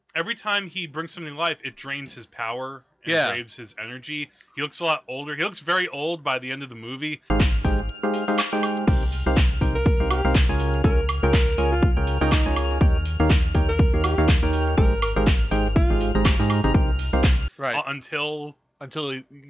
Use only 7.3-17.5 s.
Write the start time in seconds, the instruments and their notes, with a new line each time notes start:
Already playing: violin section F6
7.30 fm bass G#1, synth stab G#3 D#4 G4 G#4 C5 F5
7.40 kick, clap, closed hi-hat
7.54 closed hi-hat
7.65 fm bass G#1, synth stab G#3 D#4 G4 G#4 C5 G5, kick, open hi-hat
7.79 closed hi-hat
7.89 closed hi-hat
8.03 synth stab G#3 D#4 G4 G#4 C5 F5, closed hi-hat
8.14 open hi-hat
8.28 synth stab G#3 D#4 G4 G#4 C5 F5, open hi-hat
8.38 clap, closed hi-hat, high woodblock
8.53 synth stab G#3 D#4 G4 G#4 C5 G5, closed hi-hat
8.63 open hi-hat, high woodblock
8.77 closed hi-hat
8.87 fm bass C2, synth stab C3 D#4 G4 A#4 C5 G5, violin section F6, kick, closed hi-hat, crash
9.02 closed hi-hat
9.12 open hi-hat
9.26 fm bass C2, synth stab C3 D#4 G4 A#4 C5 F5, closed hi-hat
9.37 kick, clap, closed hi-hat
9.51 closed hi-hat
9.61 fm bass C2, synth stab C3 D#4 G4 A#4 C5 G5, kick, open hi-hat
9.76 alto saxophone A#4
9.86 kick, closed hi-hat
10.00 fm bass C2, synth stab C3 D#4 G4 A#4 C5 F5, closed hi-hat
10.11 alto saxophone G4, open hi-hat, high woodblock
10.25 fm bass C2, synth stab C3 D#4 G4 A#4 C5 F5, closed hi-hat
10.35 kick, clap, closed hi-hat
10.49 fm bass C#2, synth stab C#3 F4 G#4 A#4 C#5 G#5, closed hi-hat
10.60 open hi-hat
10.74 closed hi-hat
10.84 fm bass C#2, synth stab C#3 F4 G#4 A#4 C#5 G#5, alto saxophone A#4, kick, closed hi-hat
10.98 closed hi-hat
11.09 open hi-hat, high woodblock
11.23 fm bass C#2, synth stab C#3 F4 G#4 A#4 C#5 G5, alto saxophone A#4, closed hi-hat
11.33 kick, clap, closed hi-hat
11.48 closed hi-hat
11.58 fm bass C#2, synth stab C#3 F4 G#4 A#4 C#5 G#5, open hi-hat
11.72 alto saxophone F4
11.83 kick, closed hi-hat
11.97 fm bass C#2, synth stab C#3 F4 G#4 A#4 C#5 G5, closed hi-hat
12.07 open hi-hat
12.21 fm bass C#2, synth stab C#3 F4 G#4 A#4 C#5 G5, alto saxophone D#4, closed hi-hat
12.32 kick, clap, closed hi-hat, high woodblock
12.46 fm bass C#2, synth stab C#3 F4 G#4 A#4 C#5 G#5, closed hi-hat
12.56 open hi-hat, high woodblock
12.71 closed hi-hat
12.81 fm bass D#2, synth stab D#3 D#4 G4 A#4 C#5 G5, kick, closed hi-hat
12.95 closed hi-hat
13.05 open hi-hat
13.20 fm bass D#2, synth stab D#3 D#4 G4 A#4 C#5 F5, closed hi-hat
13.30 kick, clap, closed hi-hat
13.44 closed hi-hat
13.55 fm bass D#2, synth stab D#3 D#4 G4 A#4 C#5 G5, kick, open hi-hat
13.69 alto saxophone A#4
13.79 kick, closed hi-hat
13.93 fm bass D#2, synth stab D#3 D#4 G4 A#4 C#5 F5, closed hi-hat
14.04 alto saxophone G4, open hi-hat, high woodblock
14.18 fm bass D#2, synth stab D#3 D#4 G4 A#4 C#5 F5, closed hi-hat
14.28 kick, clap, closed hi-hat
14.43 fm bass D#2, synth stab D#3 D#4 G4 A#4 C#5 G5, closed hi-hat
14.53 open hi-hat
14.67 closed hi-hat
14.78 fm bass G#1, synth stab G#3 D#4 G4 G#4 C5 G5, alto saxophone A#4, kick, closed hi-hat
14.92 closed hi-hat
15.02 alto saxophone A#4, open hi-hat, high woodblock
15.16 fm bass G#1, synth stab G#3 D#4 G4 G#4 C5 F5, alto saxophone A#4, closed hi-hat
15.27 kick, clap, closed hi-hat
15.41 closed hi-hat
15.51 fm bass G#1, synth stab G#3 D#4 G4 G#4 C5 G5, open hi-hat
15.76 alto saxophone F4, kick, closed hi-hat
15.90 fm bass G#1, synth stab G#3 D#4 G4 G#4 C5 F5, closed hi-hat
16.01 open hi-hat
16.15 fm bass G#1, synth stab G#3 D#4 G4 G#4 C5 A#5, closed hi-hat
16.25 kick, clap, closed hi-hat, high woodblock
16.39 fm bass G#2, synth stab G#3 D#4 G4 G#4 C5 A#5, closed hi-hat
16.50 open hi-hat, high woodblock
16.64 fm bass G#1, synth stab C3 D#4 G4 G#4 C5 A#5, closed hi-hat
16.74 fm bass C2, synth stab C3 D#4 G4 A#4 C5 G5, kick, closed hi-hat
16.89 closed hi-hat
16.99 open hi-hat, ride
17.13 fm bass C2, synth stab C3 D#4 G4 A#4 C5 F5, closed hi-hat
17.24 kick, clap, closed hi-hat
17.38 closed hi-hat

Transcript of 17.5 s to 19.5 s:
Right. uh, until Until he,